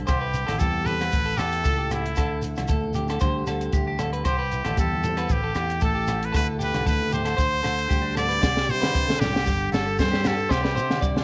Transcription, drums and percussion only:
0.08 kick medium
0.08 cross-stick medium
0.08 closed hi-hat soft
0.08 low agogo medium
0.08 shekere medium
0.34 closed hi-hat soft
0.34 shekere medium
0.48 cross-stick medium
0.48 closed hi-hat soft
0.48 high conga medium
0.48 low conga medium
0.48 low agogo medium
0.48 shekere soft
0.60 kick medium
0.60 closed hi-hat soft
0.60 shekere medium
0.75 high conga medium
0.86 closed hi-hat soft
0.86 low conga medium
0.86 shekere medium
1.00 cross-stick medium
1.00 closed hi-hat soft
1.00 low agogo medium
1.00 shekere soft
1.12 kick medium
1.12 closed hi-hat soft
1.12 high conga medium
1.12 shekere medium
1.38 cross-stick medium
1.38 closed hi-hat soft
1.38 low agogo medium
1.38 shekere medium
1.53 closed hi-hat soft
1.53 shekere soft
1.65 kick medium
1.65 closed hi-hat soft
1.65 shekere medium
1.90 cross-stick medium
1.90 closed hi-hat medium
1.90 low conga medium
1.90 low agogo medium
1.90 shekere medium
2.06 closed hi-hat medium
2.16 kick medium
2.16 cross-stick medium
2.16 closed hi-hat medium
2.16 low agogo medium
2.16 shekere medium
2.42 closed hi-hat soft
2.42 shekere medium
2.56 cross-stick medium
2.56 closed hi-hat soft
2.56 high conga medium
2.56 low conga medium
2.56 low agogo medium
2.56 shekere soft
2.68 kick medium
2.68 closed hi-hat medium
2.68 shekere medium
2.83 high conga medium
2.94 closed hi-hat soft
2.94 low conga medium
2.94 shekere medium
3.08 cross-stick medium
3.08 closed hi-hat soft
3.08 low agogo medium
3.08 shekere soft
3.20 kick medium
3.20 closed hi-hat medium
3.20 high conga medium
3.20 shekere medium
3.47 cross-stick medium
3.47 closed hi-hat soft
3.47 low agogo medium
3.47 shekere medium
3.61 closed hi-hat medium
3.61 shekere soft
3.73 kick medium
3.73 closed hi-hat soft
3.73 shekere medium
3.99 cross-stick medium
3.99 closed hi-hat medium
3.99 low conga medium
3.99 low agogo medium
3.99 shekere medium
4.13 closed hi-hat soft
4.25 kick medium
4.25 cross-stick medium
4.25 closed hi-hat soft
4.25 low agogo medium
4.25 shekere medium
4.51 closed hi-hat soft
4.51 shekere medium
4.65 cross-stick medium
4.65 closed hi-hat soft
4.65 high conga medium
4.65 low conga medium
4.65 low agogo medium
4.65 shekere soft
4.77 kick medium
4.77 closed hi-hat soft
4.77 shekere medium
4.92 high conga medium
5.04 closed hi-hat soft
5.04 low conga medium
5.04 shekere medium
5.17 cross-stick medium
5.17 closed hi-hat soft
5.17 low agogo medium
5.17 shekere soft
5.29 kick medium
5.29 closed hi-hat soft
5.29 high conga medium
5.29 shekere medium
5.55 cross-stick medium
5.55 closed hi-hat soft
5.55 low agogo medium
5.55 shekere medium
5.70 closed hi-hat soft
5.70 shekere soft
5.81 kick medium
5.81 closed hi-hat soft
5.81 shekere medium
6.07 cross-stick medium
6.07 closed hi-hat medium
6.07 low conga medium
6.07 low agogo medium
6.07 shekere medium
6.23 closed hi-hat soft
6.34 kick medium
6.34 cross-stick medium
6.34 closed hi-hat medium
6.34 low agogo medium
6.34 shekere medium
6.60 closed hi-hat soft
6.60 high conga medium
6.60 shekere medium
6.74 cross-stick medium
6.74 closed hi-hat soft
6.74 high conga medium
6.74 low conga medium
6.74 low agogo medium
6.87 kick medium
6.87 closed hi-hat medium
6.87 shekere medium
7.01 high conga medium
7.12 closed hi-hat soft
7.12 low conga medium
7.12 shekere medium
7.26 cross-stick medium
7.26 closed hi-hat medium
7.26 low agogo medium
7.26 shekere soft
7.38 kick medium
7.38 closed hi-hat soft
7.38 shekere medium
7.64 cross-stick medium
7.64 closed hi-hat soft
7.64 low agogo medium
7.64 shekere medium
7.79 closed hi-hat medium
7.79 shekere soft
7.91 kick medium
7.91 closed hi-hat soft
7.91 shekere medium
8.17 cross-stick medium
8.17 closed hi-hat medium
8.17 low conga medium
8.17 low agogo medium
8.17 shekere medium
8.31 closed hi-hat medium
8.43 kick loud
8.43 snare medium
8.43 low agogo medium
8.43 shekere medium
8.57 snare medium
8.69 shekere medium
8.82 snare medium
8.82 high conga medium
8.82 low agogo medium
8.82 shekere soft
8.95 kick loud
8.95 shekere medium
9.09 snare medium
9.09 high conga medium
9.21 snare medium
9.21 low conga medium
9.21 shekere loud
9.34 snare medium
9.34 low agogo medium
9.34 shekere soft
9.46 kick medium
9.46 shekere medium
9.72 snare medium
9.72 low agogo medium
9.72 shekere medium
9.99 kick medium
9.99 snare medium
9.99 shekere medium
10.13 snare medium
10.24 snare medium
10.24 low conga medium
10.24 low agogo medium
10.24 shekere loud
10.39 shekere soft
10.50 kick medium
10.50 snare medium
10.50 low agogo medium
10.50 shekere medium
10.65 snare medium
10.77 shekere loud
10.90 snare medium
10.90 high conga medium
10.90 low agogo medium
10.90 shekere soft
11.02 kick loud
11.02 shekere medium
11.16 snare medium
11.16 high conga medium

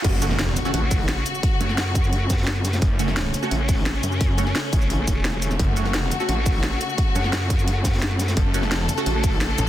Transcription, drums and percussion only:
0.04 kick loud
0.04 closed hi-hat medium
0.04 crash loud
0.22 closed hi-hat medium
0.22 shaker medium
0.30 snare soft
0.30 closed hi-hat soft
0.39 snare loud
0.39 closed hi-hat medium
0.39 closed hi-hat loud
0.47 snare medium
0.56 closed hi-hat medium
0.56 shaker medium
0.65 snare medium
0.65 shaker soft
0.74 closed hi-hat loud
0.74 closed hi-hat medium
0.91 kick loud
0.91 closed hi-hat medium
0.91 open hi-hat medium
0.91 shaker medium
1.08 snare loud
1.08 closed hi-hat medium
1.17 snare soft
1.26 closed hi-hat medium
1.26 shaker medium
1.35 shaker soft
1.43 kick loud
1.43 closed hi-hat medium
1.52 snare soft
1.60 closed hi-hat medium
1.60 shaker medium
1.69 snare soft
1.77 snare loud
1.77 closed hi-hat loud
1.95 kick loud
1.95 closed hi-hat medium
1.95 shaker medium
2.04 snare soft
2.04 shaker soft
2.12 closed hi-hat medium
2.30 kick medium
2.30 snare loud
2.30 closed hi-hat medium
2.30 shaker medium
2.38 snare medium
2.38 closed hi-hat medium
2.43 snare medium
2.43 closed hi-hat medium
2.47 snare loud
2.47 closed hi-hat medium
2.56 snare soft
2.64 snare loud
2.64 closed hi-hat medium
2.64 shaker medium
2.73 snare loud
2.73 snare soft
2.73 closed hi-hat medium
2.73 shaker soft
2.81 kick loud
2.81 closed hi-hat medium
2.99 closed hi-hat medium
2.99 shaker medium
3.08 snare soft
3.08 closed hi-hat soft
3.16 snare loud
3.16 closed hi-hat medium
3.26 snare medium
3.34 closed hi-hat medium
3.34 shaker medium
3.42 snare medium
3.42 shaker soft
3.51 closed hi-hat medium
3.69 kick loud
3.69 closed hi-hat medium
3.69 open hi-hat medium
3.69 shaker medium
3.86 snare loud
3.86 closed hi-hat medium
3.95 snare soft
4.03 closed hi-hat medium
4.03 shaker medium
4.12 shaker soft
4.21 kick loud
4.21 closed hi-hat medium
4.30 snare soft
4.38 closed hi-hat medium
4.38 shaker medium
4.47 snare soft
4.55 snare loud
4.55 closed hi-hat medium
4.73 kick loud
4.73 closed hi-hat medium
4.73 shaker medium
4.82 snare soft
4.82 shaker soft
4.90 closed hi-hat medium
5.07 kick medium
5.07 closed hi-hat medium
5.07 shaker medium
5.24 snare loud
5.24 closed hi-hat medium
5.33 snare soft
5.42 closed hi-hat medium
5.42 shaker medium
5.51 snare soft
5.51 shaker soft
5.59 kick loud
5.59 closed hi-hat medium
5.76 closed hi-hat medium
5.76 shaker medium
5.85 snare soft
5.85 closed hi-hat soft
5.94 snare loud
5.94 closed hi-hat medium
6.03 snare medium
6.11 closed hi-hat medium
6.11 shaker medium
6.20 snare medium
6.20 shaker soft
6.29 closed hi-hat medium
6.46 kick loud
6.46 closed hi-hat medium
6.46 open hi-hat medium
6.46 shaker medium
6.62 snare loud
6.62 closed hi-hat medium
6.73 snare soft
6.81 closed hi-hat medium
6.81 shaker medium
6.89 shaker soft
6.98 kick loud
6.98 closed hi-hat medium
7.07 snare soft
7.16 closed hi-hat medium
7.16 shaker medium
7.24 snare soft
7.32 snare loud
7.32 closed hi-hat medium
7.50 kick loud
7.50 closed hi-hat medium
7.50 shaker medium
7.59 snare soft
7.59 shaker soft
7.67 closed hi-hat medium
7.84 kick medium
7.84 snare loud
7.84 closed hi-hat medium
7.84 shaker medium
7.93 snare medium
7.93 closed hi-hat medium
7.98 snare medium
7.98 closed hi-hat medium
8.02 snare loud
8.02 closed hi-hat medium
8.11 snare soft
8.19 snare loud
8.19 closed hi-hat medium
8.19 shaker medium
8.28 snare loud
8.28 snare soft
8.28 closed hi-hat medium
8.28 shaker soft
8.37 kick loud
8.37 closed hi-hat medium
8.54 closed hi-hat medium
8.54 shaker medium
8.63 snare soft
8.63 closed hi-hat soft
8.71 snare loud
8.71 closed hi-hat medium
8.80 snare medium
8.89 closed hi-hat medium
8.89 shaker medium
8.97 snare medium
8.97 shaker soft
9.06 closed hi-hat medium
9.23 kick loud
9.23 closed hi-hat medium
9.23 open hi-hat medium
9.23 shaker medium
9.41 snare loud
9.41 closed hi-hat loud
9.41 closed hi-hat medium
9.50 snare soft
9.57 closed hi-hat medium
9.57 shaker medium

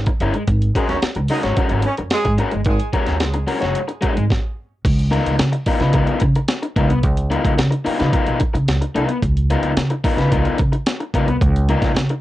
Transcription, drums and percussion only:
0.06 kick loud
0.06 closed hi-hat medium
0.20 closed hi-hat medium
0.34 closed hi-hat soft
0.48 kick loud
0.48 closed hi-hat medium
0.62 closed hi-hat medium
0.75 kick medium
0.75 closed hi-hat medium
0.89 snare soft
0.89 closed hi-hat medium
1.02 snare loud
1.02 closed hi-hat medium
1.15 closed hi-hat medium
1.29 open hi-hat medium
1.43 snare soft
1.43 closed hi-hat medium
1.57 kick loud
1.57 closed hi-hat medium
1.69 closed hi-hat soft
1.82 closed hi-hat medium
1.97 closed hi-hat medium
2.10 snare loud
2.10 closed hi-hat loud
2.25 kick medium
2.25 closed hi-hat medium
2.38 closed hi-hat medium
2.51 closed hi-hat soft
2.65 kick loud
2.65 closed hi-hat medium
2.80 closed hi-hat medium
2.93 kick medium
2.93 closed hi-hat medium
3.07 snare soft
3.07 closed hi-hat medium
3.20 snare loud
3.20 closed hi-hat medium
3.34 closed hi-hat medium
3.48 open hi-hat medium
3.62 snare soft
3.62 closed hi-hat medium
3.75 closed hi-hat medium
3.89 closed hi-hat soft
4.02 kick medium
4.02 closed hi-hat medium
4.17 closed hi-hat medium
4.30 kick loud
4.30 snare medium
4.85 kick loud
4.85 closed hi-hat medium
4.85 crash medium
4.99 closed hi-hat medium
5.13 closed hi-hat medium
5.26 closed hi-hat medium
5.39 snare loud
5.39 closed hi-hat medium
5.53 closed hi-hat medium
5.66 kick loud
5.66 open hi-hat medium
5.80 snare soft
5.80 closed hi-hat medium
5.93 kick medium
5.93 closed hi-hat loud
6.07 closed hi-hat soft
6.20 kick medium
6.20 closed hi-hat medium
6.35 closed hi-hat medium
6.48 snare loud
6.48 closed hi-hat loud
6.63 closed hi-hat medium
6.76 kick medium
6.76 closed hi-hat medium
6.90 closed hi-hat soft
7.03 kick loud
7.03 closed hi-hat medium
7.17 closed hi-hat medium
7.31 closed hi-hat medium
7.45 kick medium
7.45 closed hi-hat medium
7.58 snare loud
7.58 closed hi-hat loud
7.72 closed hi-hat medium
7.86 open hi-hat medium
8.00 snare soft
8.00 closed hi-hat soft
8.13 kick loud
8.13 closed hi-hat loud
8.27 closed hi-hat medium
8.40 kick medium
8.40 closed hi-hat medium
8.55 closed hi-hat medium
8.68 snare loud
8.68 closed hi-hat loud
8.82 closed hi-hat medium
8.96 closed hi-hat medium
9.09 closed hi-hat soft
9.23 kick loud
9.23 closed hi-hat medium
9.37 closed hi-hat medium
9.50 closed hi-hat medium
9.63 closed hi-hat medium
9.77 snare loud
9.77 closed hi-hat loud
9.90 closed hi-hat medium
10.04 kick loud
10.04 open hi-hat medium
10.18 snare soft
10.18 closed hi-hat soft
10.32 kick medium
10.32 closed hi-hat medium
10.45 closed hi-hat soft
10.58 kick medium
10.58 closed hi-hat medium
10.73 closed hi-hat medium
10.86 snare loud
10.86 closed hi-hat loud
11.00 closed hi-hat medium
11.14 kick medium
11.14 closed hi-hat medium
11.28 closed hi-hat soft
11.41 kick loud
11.41 closed hi-hat medium
11.56 closed hi-hat medium
11.69 closed hi-hat medium
11.82 kick medium
11.82 snare soft
11.82 closed hi-hat medium
11.96 snare loud
11.96 closed hi-hat loud
12.09 closed hi-hat medium

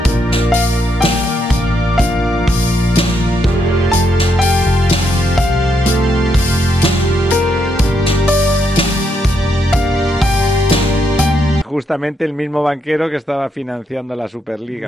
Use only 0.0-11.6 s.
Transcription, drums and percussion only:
0.05 kick loud
0.05 hi-hat pedal medium
0.05 open hi-hat medium
0.31 snare soft
0.54 hi-hat pedal medium
0.54 open hi-hat medium
1.02 snare loud
1.02 hi-hat pedal medium
1.02 open hi-hat medium
1.50 kick medium
1.50 hi-hat pedal medium
1.50 open hi-hat medium
1.99 kick medium
1.99 hi-hat pedal medium
1.99 open hi-hat medium
2.48 kick medium
2.48 hi-hat pedal medium
2.48 open hi-hat medium
2.95 snare loud
2.95 hi-hat pedal medium
2.95 open hi-hat medium
3.44 kick loud
3.44 crash medium
3.93 hi-hat pedal medium
3.93 open hi-hat medium
4.18 snare soft
4.41 hi-hat pedal medium
4.41 open hi-hat medium
4.89 snare loud
4.89 hi-hat pedal medium
4.89 open hi-hat medium
5.38 kick loud
5.38 hi-hat pedal medium
5.38 open hi-hat medium
5.86 hi-hat pedal medium
5.86 open hi-hat medium
6.34 kick medium
6.34 hi-hat pedal medium
6.34 open hi-hat medium
6.82 snare loud
6.82 hi-hat pedal medium
6.82 open hi-hat medium
7.30 hi-hat pedal medium
7.30 open hi-hat medium
7.79 kick loud
7.79 hi-hat pedal medium
7.79 open hi-hat medium
8.05 snare soft
8.28 hi-hat pedal medium
8.28 open hi-hat medium
8.76 snare loud
8.76 hi-hat pedal medium
8.76 open hi-hat medium
9.24 kick medium
9.24 hi-hat pedal medium
9.24 open hi-hat medium
9.73 kick medium
9.73 hi-hat pedal medium
9.73 open hi-hat medium
10.21 kick medium
10.21 hi-hat pedal medium
10.21 open hi-hat medium
10.69 snare loud
10.69 hi-hat pedal medium
10.69 open hi-hat medium
11.19 hi-hat pedal medium
11.19 open hi-hat medium

